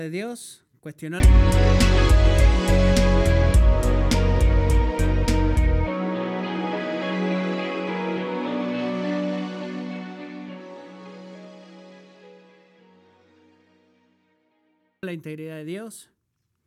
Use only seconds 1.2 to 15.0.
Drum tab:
HH |xxxxxxxx|xxxxxxxx|--------|--------|
SD |--o---o-|--o---o-|--------|--------|
BD |o--oo---|o--oo--o|--------|--------|

HH |--------|--------|
SD |--------|--------|
BD |--------|--------|